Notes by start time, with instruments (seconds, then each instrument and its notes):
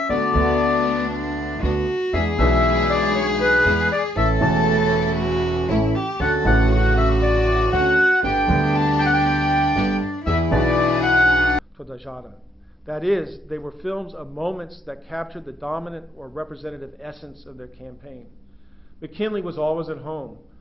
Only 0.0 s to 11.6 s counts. Already playing: cello C#4
0.09 upright bass D2, grand piano D2 D3 A3 B3 F#4, string section A3 B3 D4, cello B3, bandoneon D5
0.33 upright bass D2, grand piano D2 D3 A3 B3, string section A3 B3 D4
0.37 grand piano F#4
1.12 cello D4
1.62 grand piano D2 D3 A3 B3 F#4, upright bass D2, string section A3 B3 D4, cello F#4
2.13 upright bass E2, grand piano E2 E3 B3 D4 G#4, string section G#3 D4 E4, cello G#4, bandoneon E5
2.37 upright bass B1, grand piano B1 B2 E3 B3 D4, string section G#3 D4 E4, bandoneon E5
2.41 grand piano G#4
2.90 bandoneon D5
3.15 bandoneon C#5
3.41 bandoneon B4
3.65 upright bass E2, grand piano E2 E3 B3 D4 G#4, string section G#3 D4 E4
3.92 bandoneon D5
4.16 grand piano A1 A2 E3 A3 C#4 A4, upright bass A1, string section A3 C#4 E4, cello A4, bandoneon E5
4.39 grand piano E1 E2 E3 A3 C#4, upright bass E1, string section A3 C#4 E4, bandoneon A5
4.43 grand piano A4
5.17 cello F#4
5.69 upright bass A1, grand piano A1 A2 E3 A3 C#4 A4, string section A3 C#4 E4, cello E4
5.95 cello G4
6.19 grand piano D2 D3 A3 C#4 F#4, upright bass D2, string section C#4 D4 F#4, cello A4, bandoneon F#5
6.43 upright bass A1, grand piano A1 A2 C#3 D3 A3, string section C#3 F#4, bandoneon F#5
6.47 grand piano F#4
6.70 cello F#4
6.98 bandoneon E5
7.22 bandoneon D5
7.72 upright bass D2, grand piano D2 D3 A3 C#4 F#4, string section C#4 D4 F#4, bandoneon F#5
8.23 grand piano G1 G2 D3 G3 B3 G4, upright bass G1, string section B3 D4 G4, cello D4, bandoneon G5
8.47 upright bass D2, grand piano D2 D3 G3 B3, string section B3 D4 G4
8.51 grand piano G4
8.75 bandoneon A5
8.99 bandoneon G5
9.06 bandoneon F#5
9.13 bandoneon G5
9.75 upright bass G1, grand piano G1 G2 D3 G3 B3 G4, string section B3 D4 G4
10.26 upright bass E2, grand piano E2 E3 B3 D4 G#4, string section D4 E4 G#4, cello E4, bandoneon E5
10.50 upright bass B1, grand piano B1 B2 E3 B3 D4 G#4, string section D4 E4 G#4, bandoneon D5
11.02 bandoneon F#5
11.28 cello D4